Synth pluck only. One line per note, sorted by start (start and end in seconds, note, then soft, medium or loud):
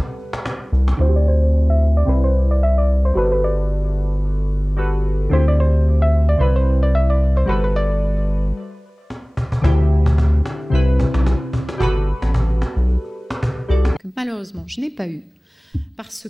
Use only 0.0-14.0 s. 0.00 0.42 G4 medium
1.01 1.16 C5 loud
1.16 1.28 D5 medium
1.28 1.70 C5 loud
1.70 1.97 E5 loud
1.97 2.09 D5 medium
2.09 2.15 B4 loud
2.24 2.36 C5 medium
2.51 2.61 D5 medium
2.63 2.76 E5 loud
2.78 2.90 D5 medium
3.05 3.16 C5 medium
3.17 3.30 B4 loud
3.32 3.44 B4 medium
3.44 5.02 D5 medium
5.33 5.48 C5 loud
5.48 5.59 D5 medium
5.60 6.03 C5 loud
6.02 6.27 E5 loud
6.29 6.41 D5 medium
6.41 6.56 B4 medium
6.56 6.83 C5 medium
6.83 6.95 D5 medium
6.95 7.10 E5 loud
7.10 7.37 D5 medium
7.37 7.49 C5 medium
7.49 7.63 B4 medium
7.64 7.76 B4 medium
7.76 9.34 D5 medium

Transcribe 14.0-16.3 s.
que malheureusement je n'ai pas eue, parce